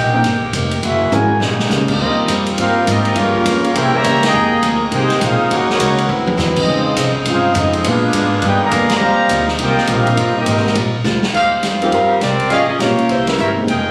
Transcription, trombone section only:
1.89 A#3 C4 D#4
2.58 A#3 C4 F4
2.88 A#3 C4 D#4
3.16 A#3 C#4 F4
3.74 A#3 E4 G4
3.93 E3 G3 A#3
4.22 C3 D#3 A#3
4.93 C4 D#4 G4
5.24 G#3 C4 F4
5.52 A#3 C#4 F#4
5.71 A#3 C#4 F#4
6.58 G#3 C4 D#4
7.28 G#3 C4 F4
7.57 G#3 C4 D#4
7.87 G#3 D4 F4
8.46 G4
8.64 D3 F3 A#3
8.92 C3 G3 A#3
9.59 A#3 C4 G4
9.89 A#3 C4 F4
10.08 A#3 C4 F4
10.37 A#3 C4 D#4

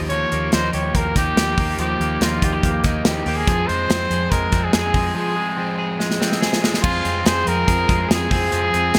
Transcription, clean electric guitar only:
Already playing: F3 A#3
0.11 F3
0.32 A#3
0.53 D#4
0.74 G4
0.96 A#3
1.16 D#4
1.37 G4
1.59 A#3
1.79 F3
2.01 A#3
2.21 D#4
2.42 F4
2.53 G4
2.64 A#3
2.85 D#4
3.06 G4
3.27 A#3
3.47 F3
3.68 G#3
3.89 C4
4.10 G#4
4.32 G#3
4.53 C4
4.73 G#4
4.94 G#3
5.14 F3
5.36 G#3
5.56 C4
5.78 G#4
5.99 G#3
6.20 C4
6.41 G#4
6.62 G#3
6.83 F3 G#4
7.05 C4
7.25 G#4
7.47 C4
7.67 G#4
7.88 G#3
8.08 G#4
8.30 C4
8.52 F3 G#4
8.73 C4
8.94 G#4

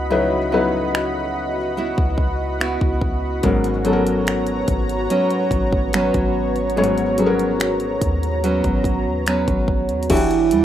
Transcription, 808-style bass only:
Already playing: C#2
1.98 C#2
2.81 C#2
3.44 G#1
4.68 G#1
5.51 G#1
6.14 G#1
8.02 D#2
8.65 G#1
9.06 D#2
9.48 G#1
9.89 D#2
10.10 E1
10.52 E2

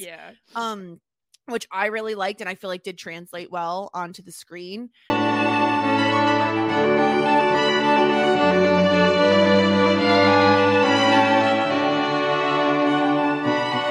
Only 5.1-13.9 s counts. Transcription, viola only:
Already playing: D4
5.82 C#4
6.11 D4
6.40 E4
6.69 D4
6.84 F#4
6.97 D4
7.11 F#4
7.25 D4
7.40 F#4
7.54 D4
7.68 F#4
7.83 D4
7.96 F#4
8.09 D4
8.23 F#4
8.37 D4
8.51 F#4
8.64 D4
8.79 F#4
8.92 D4
9.05 F#4
9.19 D4
9.32 E4
9.45 D4
9.59 E4
9.72 D4
9.85 E4
9.99 D4
10.83 C#4
11.70 D4
13.45 D4
13.72 D4

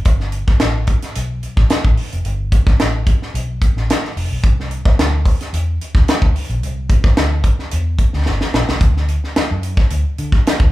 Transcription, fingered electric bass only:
0.06 G1
0.61 A1
1.16 B1
1.57 A1
1.71 muted fingered electric bass stroke
1.84 A1
2.13 F1
2.26 G1
2.80 A1
3.34 B1
3.76 A1
4.16 F1
4.31 B1
4.44 C2
4.99 D2
5.53 E2
5.95 D2
6.08 muted fingered electric bass stroke
6.22 D2
6.49 A#1
6.62 C2
7.18 D2
7.73 E2
8.14 D2
8.27 G1
8.54 A#1
8.69 C2
8.81 D2
9.37 muted fingered electric bass stroke
9.51 F#2
9.91 D2
10.19 D3
10.60 D2

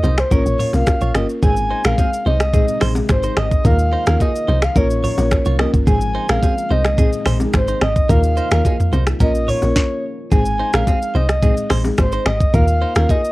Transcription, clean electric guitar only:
0.04 D#4 C5
0.32 C#4 A#4
0.59 F4 C#5
1.02 F4 C#5
1.15 G4 D#5
1.43 C4 G#4
1.70 D#4 C5
1.85 C#4 A#4
1.98 C4 G#4
2.26 D#4 C5
2.54 C4 G#4
2.82 D#4 C5
3.24 D#4 C5
3.37 G4 D#5
3.65 D#4 A#4
3.93 D#4 C5
4.07 C#4 A#4
4.20 D#4 G#4
4.48 D#4 C5
4.76 C#4 A#4
5.04 F4 C#5
5.46 F4 C#5
5.59 G4 D#5
5.87 C4 G#4
6.15 D#4 C5
6.29 C#4 A#4
6.43 C4 G#4
6.71 D#4 C5
6.98 C4 G#4
7.26 D#4 C5
7.68 D#4 C5
7.82 G4 D#5
8.09 D#4 A#4
8.37 D#4 C5
8.52 C#4 A#4
8.65 D#4 G#4
8.93 D#4 C5
9.20 C#4 A#4
9.48 F4 C#5
10.32 C4 G#4
10.59 D#4 C5
10.74 C#4 A#4
10.87 C4 G#4
11.15 D#4 C5
11.43 C4 G#4
11.70 D#4 C5
12.13 D#4 C5
12.26 G4 D#5
12.54 D#4 A#4
12.82 D#4 C5
12.96 C#4 A#4
13.09 D#4 G#4

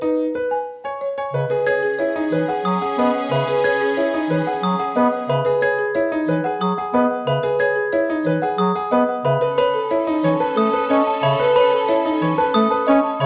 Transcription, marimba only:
0.01 B4
0.34 B4
0.51 G#5
0.84 G#5
1.01 C#5
1.18 G#5
1.34 D#5
1.50 B4
1.66 C#5
1.83 G#4
1.99 C#5
2.32 C#5
2.48 F#5
2.82 F#5
2.99 D#5
3.15 F#5
3.32 E5
3.48 B4
3.64 C#5
3.81 G#4
3.97 C#5
4.30 C#5
4.47 F#5
4.79 F#5
4.96 D#5
5.12 F#5
5.28 E5
5.45 B4
5.61 C#5
5.79 G#4
5.95 C#5
6.28 C#5
6.44 F#5
6.61 G#4
6.78 F#5
6.94 D#5
7.11 F#5
7.27 E5
7.43 B4
7.59 C#5
7.76 G#4
7.92 C#5
8.25 C#5
8.42 F#5
8.58 G#4
8.76 F#5
8.91 D#5
9.09 F#5
9.25 E5
9.41 B4
9.58 C#5
9.74 A4
9.91 C#5
10.23 C#5
10.41 A5
10.56 A4
10.73 A5
10.90 D#5
11.07 A5
11.23 E5
11.40 B4
11.56 C#5
11.72 A4
11.88 C#5
12.22 C#5
12.38 A5
12.54 A4
12.70 A5
12.87 D#5
13.04 A5
13.21 E5

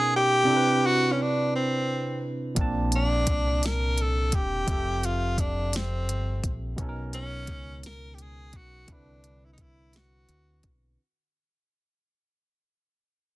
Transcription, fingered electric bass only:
2.57 A#1
3.27 C2
4.33 E1
4.68 F1
6.09 G1
6.44 A#1
6.79 B1
7.49 C#2
8.54 B1
8.89 C2
10.29 D2
10.65 B1

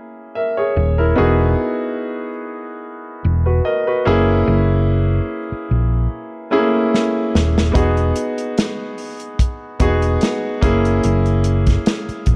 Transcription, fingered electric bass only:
0.77 D#1
1.18 E1
3.25 E1
4.07 F#1
4.47 F#1
5.52 muted fingered electric bass stroke
5.71 A#1
7.35 D#1
7.76 E1
9.81 E1
10.63 F#1
11.05 F#1
12.09 muted fingered electric bass stroke
12.28 A#1

